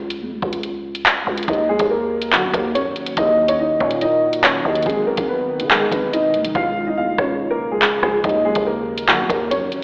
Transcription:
Already playing: 808-style bass C#2
0.10 closed hi-hat
0.21 808-style bass F2
0.32 808-style bass C#2
0.42 808-style bass C#2, kick
0.53 closed hi-hat
0.63 closed hi-hat
0.95 closed hi-hat
1.06 clap
1.27 808-style bass C#2
1.38 closed hi-hat
1.43 closed hi-hat
1.48 808-style bass D#2, ambient pad D#3 F#3 A#3 F#4, grand piano D#4 D#5, kick, closed hi-hat
1.53 closed hi-hat
1.69 grand piano G#3 G#4
1.79 808-style bass D#2, kick, closed hi-hat
1.91 grand piano A#3 A#4
2.22 closed hi-hat
2.32 808-style bass D#3, grand piano F#3 F#4, clap
2.43 808-style bass D#2
2.53 808-style bass D#2, grand piano A#3 A#4, kick, closed hi-hat
2.75 808-style bass F#2, grand piano C#4 C#5, closed hi-hat
2.96 closed hi-hat
3.06 closed hi-hat
3.17 808-style bass D#2, grand piano D#4 D#5, kick, closed hi-hat
3.48 grand piano C#4 C#5, closed hi-hat
3.60 grand piano D#4 D#5
3.80 808-style bass A#2, grand piano C#4 C#5, kick
3.91 closed hi-hat
4.01 grand piano D#4 D#5, closed hi-hat
4.33 closed hi-hat
4.44 grand piano C#4 C#5, clap
4.65 808-style bass D#2, grand piano D#4 D#5
4.75 closed hi-hat
4.83 808-style bass G#1, ambient pad B2 G#3 D#4, grand piano G#4, kick, closed hi-hat
4.87 grand piano G#3, closed hi-hat
5.07 grand piano A#3 A#4
5.17 808-style bass G#1, kick, closed hi-hat
5.28 grand piano B3 B4
5.60 808-style bass D#3, closed hi-hat
5.70 grand piano G#3 G#4, clap
5.91 808-style bass G#1, grand piano B3 B4, kick, closed hi-hat
6.13 grand piano D#4 D#5, closed hi-hat
6.34 808-style bass D#2, closed hi-hat
6.45 808-style bass G#1, closed hi-hat
6.55 808-style bass C#2, ambient pad C#3 F3 F4, grand piano F4 F5, kick
6.87 grand piano D#4 D#5
6.97 808-style bass F2, grand piano F4 F5
7.08 808-style bass C#2
7.18 808-style bass C#2, grand piano C#4 C#5, kick, cross-stick
7.51 grand piano A#3 A#4
7.71 grand piano G#3 G#4
7.82 clap
8.03 808-style bass C#2, grand piano G#3 G#4, cross-stick
8.24 808-style bass D#2, ambient pad D#3 F#3 A#3 F#4, grand piano D#4 D#5, kick, closed hi-hat
8.29 closed hi-hat
8.45 grand piano G#3 G#4
8.55 808-style bass D#2, kick, closed hi-hat
8.67 grand piano A#3 A#4
8.98 closed hi-hat
9.08 808-style bass D#3, grand piano F#3 F#4, clap
9.19 808-style bass D#2
9.29 808-style bass D#2, grand piano A#3 A#4, kick, closed hi-hat
9.51 808-style bass F#2, grand piano C#4 C#5, closed hi-hat
9.72 closed hi-hat

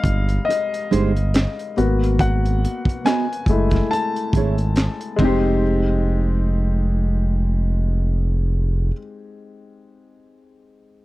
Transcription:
Already playing: grand piano G3 G#3 D#4 D#5 F5
0.04 analog synth bass G1, kick, closed hi-hat
0.29 closed hi-hat
0.45 grand piano D#5, muted nylon-string guitar stroke
0.50 closed hi-hat
0.74 closed hi-hat
0.91 analog synth bass G1, nylon-string guitar G#3 D#4 G4 C5, closed hi-hat
1.16 closed hi-hat
1.34 snare, clap, closed hi-hat
1.59 closed hi-hat
1.77 analog synth bass G#1, grand piano A#3 B3 F#4, closed hi-hat
2.03 closed hi-hat
2.19 grand piano F#5, kick, closed hi-hat
2.45 closed hi-hat
2.65 closed hi-hat
2.85 kick, closed hi-hat
3.05 nylon-string guitar B3 F#4 A#4 D#5, grand piano G#5, snare, clap, closed hi-hat
3.33 closed hi-hat
3.46 analog synth bass F#1, grand piano G#3 A3, kick, closed hi-hat
3.50 grand piano E4
3.71 kick, snare, closed hi-hat
3.91 grand piano A5, muted nylon-string guitar stroke, closed hi-hat
4.16 closed hi-hat
4.33 analog synth bass G#1, nylon-string guitar A3 E4 G#4, kick, closed hi-hat
4.37 nylon-string guitar C#5
4.58 closed hi-hat
4.76 snare, clap, closed hi-hat
5.01 closed hi-hat
5.16 analog synth bass F1, grand piano G#3 C4, nylon-string guitar G#3, kick, ride
5.21 nylon-string guitar D#4 G4 C5, grand piano D#4 G4

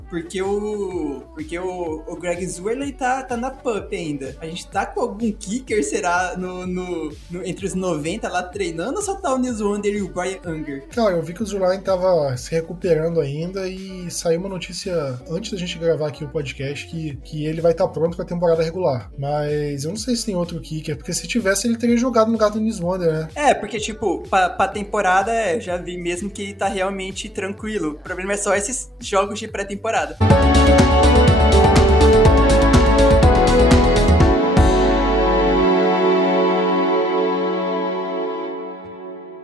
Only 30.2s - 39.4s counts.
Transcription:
Already playing: analog polysynth A4
30.30 analog synth bass D2, string section D3 A4 F#5, grand piano D3 A3 F#4 A4, synth arpeggio sound F#3, analog polysynth C#4 C#5, kick, closed hi-hat, tambourine
30.42 analog synth bass D2, closed hi-hat, tambourine
30.54 analog synth bass D2, synth arpeggio sound A3, analog polysynth C#4 C#5, open hi-hat, tambourine
30.67 analog synth bass D2, synth arpeggio sound D4, closed hi-hat, tambourine
30.79 analog synth bass D2, synth arpeggio sound F#4, kick, snare, clap, closed hi-hat, tambourine
30.91 analog synth bass D2, tambourine
31.03 analog synth bass D2, analog polysynth B3 B4, synth arpeggio sound D4, open hi-hat, tambourine
31.15 analog synth bass D2, synth arpeggio sound A3, closed hi-hat, tambourine
31.28 analog synth bass D2, synth arpeggio sound F#3, analog polysynth A3 A4, kick, closed hi-hat, tambourine
31.40 analog synth bass D2, tambourine
31.52 analog synth bass D2, analog polysynth G3 G4, synth arpeggio sound A3, open hi-hat, tambourine
31.64 analog synth bass D2, grand piano A3 D4 A4 F#5, synth arpeggio sound D4, kick, closed hi-hat, tambourine
31.76 analog synth bass D1, synth arpeggio sound F#4, kick, snare, clap, closed hi-hat, tambourine
31.89 analog synth bass D2, closed hi-hat, tambourine
32.01 analog synth bass D2, analog polysynth A3 A4, synth arpeggio sound D4, open hi-hat, tambourine
32.13 analog synth bass D1, synth arpeggio sound A3, closed hi-hat, tambourine
32.25 analog synth bass A1, synth arpeggio sound E3, grand piano A3 C#4 E4 A4, string section C#4 E4, analog polysynth C#4 C#5, kick, closed hi-hat, tambourine
32.37 analog synth bass A1, closed hi-hat, tambourine
32.50 analog synth bass A1, synth arpeggio sound A3, open hi-hat, tambourine
32.62 analog synth bass A1, synth arpeggio sound C#4, closed hi-hat, tambourine
32.74 analog synth bass A1, analog polysynth C#4 C#5, synth arpeggio sound E4, kick, snare, clap, closed hi-hat, tambourine
32.86 analog synth bass A1, closed hi-hat, tambourine
32.98 analog synth bass A1, synth arpeggio sound C#4, open hi-hat, tambourine
33.11 analog synth bass A1, synth arpeggio sound A3, kick, closed hi-hat, tambourine
33.23 analog synth bass E1, synth arpeggio sound E3, string section E3 E4 F#4 G#4, grand piano G#3 B3 E4 F#4, analog polysynth B3 B4, kick, closed hi-hat, tambourine
33.35 analog synth bass E1, snare, closed hi-hat, tambourine
33.47 analog synth bass E1, synth arpeggio sound F#3, open hi-hat, tambourine
33.59 analog synth bass B1, synth arpeggio sound G#3, closed hi-hat, tambourine
33.72 analog synth bass E1, synth arpeggio sound B3, kick, snare, clap, closed hi-hat, tambourine
33.84 analog synth bass E1, closed hi-hat, tambourine
33.96 analog synth bass E1, synth arpeggio sound G#3, open hi-hat, tambourine
34.08 analog synth bass E2, synth arpeggio sound F#3, closed hi-hat, tambourine
34.20 analog synth bass F#1, synth arpeggio sound E3, string section F#3 C#4 E4 A4, grand piano A3 C#4 E4 F#4, analog polysynth F#4, kick, snare
34.57 analog synth bass F#1, synth arpeggio sound E3, grand piano A3 C#4 E4 F#4, analog polysynth F#4, kick, crash

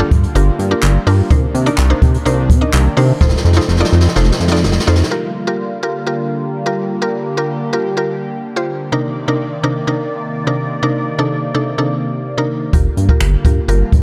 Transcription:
Already playing: analog synth pad D3 G3 A#3 F4
0.00 synth pluck D4 F4 G4 A4
0.11 analog synth bass G2, kick, closed hi-hat
0.23 closed hi-hat
0.35 analog synth bass G1, synth pluck D4 F4 G4 A#4, closed hi-hat
0.59 analog synth bass G2, closed hi-hat
0.71 synth pluck D4 F4 G4 A#4
0.83 analog synth bass G1, clap, closed hi-hat
1.07 analog synth bass G2, synth pluck D4 F4 G4 A#4, open hi-hat
1.30 analog synth bass C2, analog synth pad C3 D#3 D4, synth pluck D4 D#4 A#4 C5, kick, closed hi-hat
1.54 analog synth bass C3, closed hi-hat
1.66 synth pluck D4 D#4 A#4 D5, closed hi-hat
1.78 analog synth bass C2, clap, closed hi-hat
1.90 synth pluck D4 D#4 A#4 C5
2.02 analog synth bass C3, kick, closed hi-hat
2.14 closed hi-hat
2.25 analog synth bass C2, synth pluck D4 D#4 A#4 C5, closed hi-hat
2.50 analog synth bass C3, kick, closed hi-hat
2.61 synth pluck D4 D#4 A#4 D#5
2.73 analog synth bass C2, clap, closed hi-hat
2.97 analog synth bass C3, synth pluck D4 D#4 A#4 C5, open hi-hat
3.21 analog synth bass F1, analog synth pad F3 A3 D#4, synth pluck D#4 F4 A4 C5, kick, snare
3.29 snare
3.37 snare
3.45 analog synth bass F2, snare
3.53 synth pluck D#4 F4 A4, snare
3.57 synth pluck C5, snare
3.69 analog synth bass F1, snare
3.77 synth pluck D#4 F4 A4 D5, snare
3.85 snare
3.93 analog synth bass F2, snare
4.00 snare
4.08 snare
4.16 analog synth bass F1, synth pluck D#4 F4 A4 C5, snare
4.24 snare
4.32 snare
4.40 analog synth bass F2, snare
4.48 synth pluck D#4 F4 A4, snare
4.52 synth pluck D5, snare
4.64 analog synth bass F1, snare
4.72 snare
4.80 snare
4.87 analog synth bass F2, synth pluck D#4 F4 A4 C5, snare
4.96 snare
5.03 snare
5.11 analog synth pad D3 G3 A#3 F4, synth pluck F4 G4 A#4
5.47 synth pluck F4 G4 A#4
5.83 synth pluck F4 G4 A#4
6.07 synth pluck F4 G4 A#4
6.66 synth pluck F4 G4 A#4
7.02 synth pluck F4 G4 A#4, analog synth pad G4
7.37 synth pluck F4 G4 A#4
7.73 synth pluck F4 G4 A#4
7.97 synth pluck F4 G4 A#4
8.56 synth pluck F4 G4 C5
8.92 synth pluck C3 D4 D#4 A#4, analog synth pad C3 D#3 A#3 D5
9.28 synth pluck C3 D4 D#4 A#4
9.63 synth pluck C3 D4 D#4 A#4
9.87 synth pluck C3 D4 D#4 A#4
10.47 synth pluck C3 D4 D#4 A#4
10.83 synth pluck C3 D4 D#4 A#4
11.18 synth pluck C3 D4 D#4 A4
11.54 synth pluck C3 D4 D#4 A4
11.78 synth pluck C3 D4 D#4 A4
12.38 synth pluck C3 D4 D#4 A#4
12.73 analog synth bass G1, analog synth pad D3 G3 F4, synth pluck F4 G4 A#4, kick, closed hi-hat
12.97 analog synth bass G2, closed hi-hat
13.09 synth pluck F4 G4 A#4, kick
13.21 analog synth bass G1, finger snap, closed hi-hat
13.45 analog synth bass G2, synth pluck F4 G4 A#4, kick, closed hi-hat
13.68 analog synth bass G1, synth pluck F4 G4 A#4, closed hi-hat
13.92 analog synth bass G2, kick, closed hi-hat

